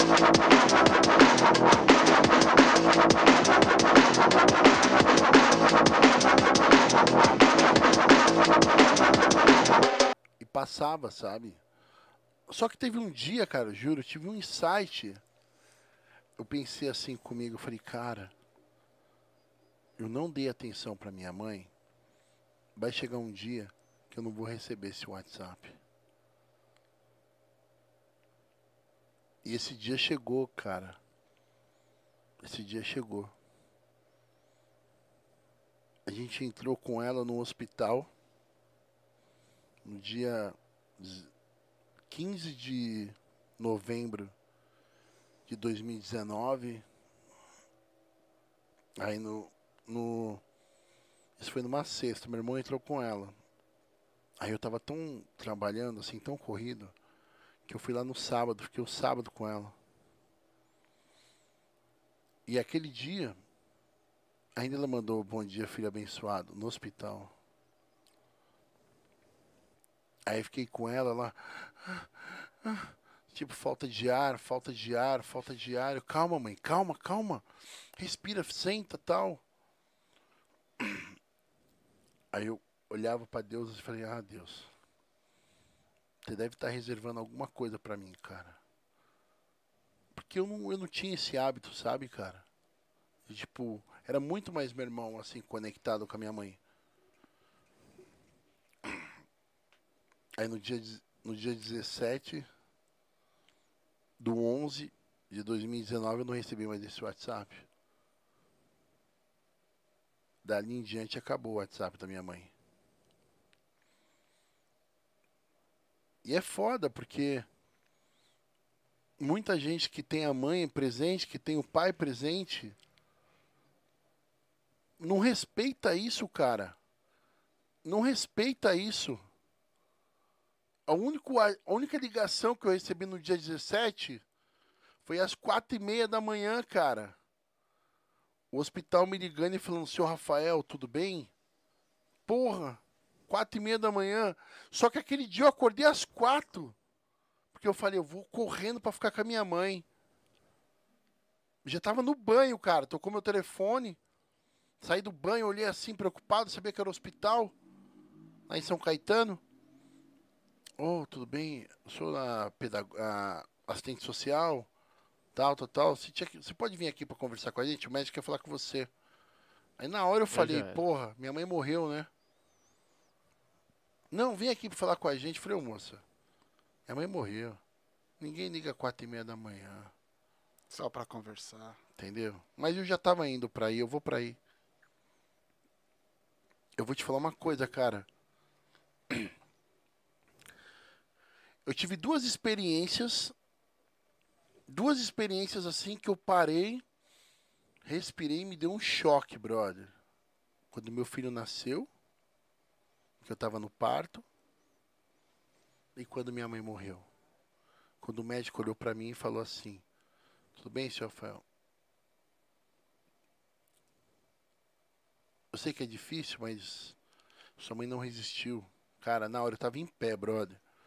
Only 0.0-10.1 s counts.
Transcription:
Already playing: wobble bass A1
0.00 cross-stick, closed hi-hat, cabasa
0.09 closed hi-hat
0.17 wobble bass A1, closed hi-hat
0.34 kick, closed hi-hat, cabasa
0.43 snare
0.52 snare, closed hi-hat
0.60 cabasa
0.68 wobble bass C2, closed hi-hat, cabasa
0.78 closed hi-hat
0.86 kick, closed hi-hat
0.95 cross-stick
1.03 wobble bass A1, kick, closed hi-hat, cabasa
1.12 snare
1.21 wobble bass E1, snare, closed hi-hat
1.29 snare, cabasa
1.38 closed hi-hat, cabasa
1.54 wobble bass E1, cross-stick, closed hi-hat
1.72 kick, snare, closed hi-hat, cabasa
1.89 wobble bass A1, snare, closed hi-hat
1.98 cabasa
2.06 snare, closed hi-hat, cabasa
2.15 closed hi-hat
2.24 wobble bass A1, kick, closed hi-hat
2.33 cross-stick, snare
2.41 kick, closed hi-hat, cabasa
2.58 wobble bass A1, snare, closed hi-hat
2.67 snare, cabasa
2.76 cross-stick, closed hi-hat, open hi-hat, cabasa
2.84 closed hi-hat
2.93 wobble bass A1, closed hi-hat
3.10 kick, closed hi-hat, cabasa
3.19 snare
3.28 snare, closed hi-hat
3.36 cabasa
3.45 wobble bass C2, closed hi-hat, cabasa
3.53 closed hi-hat
3.62 kick, closed hi-hat
3.71 cross-stick
3.79 wobble bass A1, kick, closed hi-hat, cabasa
3.88 snare
3.96 wobble bass E1, snare, closed hi-hat
4.05 snare, cabasa
4.14 closed hi-hat, cabasa
4.31 wobble bass B1, cross-stick, closed hi-hat
4.48 kick, snare, closed hi-hat, cabasa
4.65 wobble bass C2, snare, closed hi-hat
4.74 kick, cabasa
4.83 snare, closed hi-hat, cabasa
4.91 closed hi-hat
5.00 wobble bass A1, kick, closed hi-hat
5.09 cross-stick, snare
5.17 kick, closed hi-hat, cabasa
5.34 wobble bass A1, snare, closed hi-hat
5.43 snare, cabasa
5.52 cross-stick, closed hi-hat, open hi-hat, cabasa
5.60 closed hi-hat
5.69 wobble bass A1, closed hi-hat
5.86 kick, closed hi-hat, cabasa
5.94 snare
6.03 snare, closed hi-hat
6.12 cabasa
6.21 wobble bass C2, closed hi-hat, cabasa
6.29 closed hi-hat
6.38 kick, closed hi-hat
6.47 cross-stick
6.55 wobble bass A1, kick, closed hi-hat, cabasa
6.63 snare
6.72 wobble bass E1, snare, closed hi-hat
6.81 snare, cabasa
6.89 closed hi-hat, cabasa
7.07 wobble bass E1, cross-stick, closed hi-hat
7.24 kick, snare, closed hi-hat, cabasa
7.41 wobble bass A1, snare, closed hi-hat
7.50 cabasa
7.58 snare, closed hi-hat, cabasa
7.68 closed hi-hat
7.75 wobble bass A1, kick, closed hi-hat
7.84 cross-stick, snare
7.93 kick, closed hi-hat, cabasa
8.10 wobble bass A1, snare, closed hi-hat
8.19 snare, cabasa
8.27 cross-stick, closed hi-hat, open hi-hat, cabasa
8.36 closed hi-hat
8.44 wobble bass A1, closed hi-hat
8.62 kick, closed hi-hat, cabasa
8.70 snare
8.79 snare, closed hi-hat
8.88 cabasa
8.97 wobble bass C2, closed hi-hat, cabasa
9.06 closed hi-hat
9.14 kick, closed hi-hat
9.22 cross-stick, cabasa
9.31 wobble bass A1, kick, closed hi-hat, cabasa
9.39 snare
9.48 wobble bass E1, snare, closed hi-hat
9.57 snare, cabasa
9.65 closed hi-hat, cabasa
9.82 cross-stick, snare, closed hi-hat
9.92 snare
10.00 snare, closed hi-hat, cabasa
10.08 snare

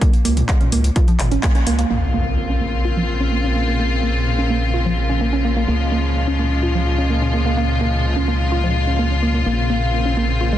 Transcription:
0.01 synth pluck A#3, kick, closed hi-hat
0.13 closed hi-hat
0.25 analog synth bass C#2, synth pluck A#3, open hi-hat
0.37 closed hi-hat, mid tom
0.49 kick, clap, closed hi-hat
0.61 synth pluck C#4, closed hi-hat, mid tom
0.72 analog synth bass C#2, synth pluck A#3, open hi-hat
0.84 closed hi-hat
0.96 synth pluck F4, kick, closed hi-hat
1.08 synth pluck F3, closed hi-hat
1.19 analog synth bass G#1, clap, mid tom, open hi-hat
1.31 synth pluck C#4, closed hi-hat
1.43 synth pluck A#3, kick, clap, closed hi-hat
1.55 synth pluck C#4, closed hi-hat
1.67 analog synth bass C#2, synth pluck A#3, open hi-hat
1.79 synth pluck A#3, closed hi-hat
1.90 analog synth bass A#1, synth drone A#2, string section C#3 A#3 C4 F4, synth pluck A#3, impact
2.14 synth pluck A#3
2.50 synth pluck C#4
2.61 synth pluck A#3
2.85 synth pluck F4
2.97 synth pluck F3
3.20 synth pluck C#4
3.32 synth pluck A#3
3.44 synth pluck C#4
3.56 synth pluck A#3
3.68 synth pluck A#3
3.79 synth pluck A#3
4.03 synth pluck A#3
4.39 synth pluck C#4
4.50 synth pluck A#3
4.74 synth pluck F4
4.86 synth pluck F3
5.09 synth pluck C#4
5.21 synth pluck A#3
5.33 synth pluck C#4
5.45 synth pluck A#3
5.57 synth pluck A#3
5.68 analog synth bass C#2, string section F3 G#3 F4, synth pluck A#3
5.92 synth pluck A#3
6.27 synth pluck C#4
6.39 synth pluck A#3
6.63 synth pluck F4
6.75 synth pluck F3
6.98 synth pluck C#4
7.10 synth pluck A#3
7.22 synth pluck C#4
7.34 synth pluck A#3
7.46 synth pluck A#3
7.57 synth pluck A#3
7.81 synth pluck A#3
8.16 synth pluck C#4
8.28 synth pluck A#3
8.52 synth pluck F4
8.64 synth pluck F3
8.87 synth pluck C#4
8.99 synth pluck A#3
9.11 synth pluck C#4
9.23 synth pluck A#3
9.34 synth pluck A#3
9.46 analog synth bass A#1, string section C#3 A#3 C4, synth pluck A#3
9.70 synth pluck A#3
10.05 synth pluck C#4
10.17 synth pluck A#3
10.41 synth pluck F4
10.53 synth pluck G#3

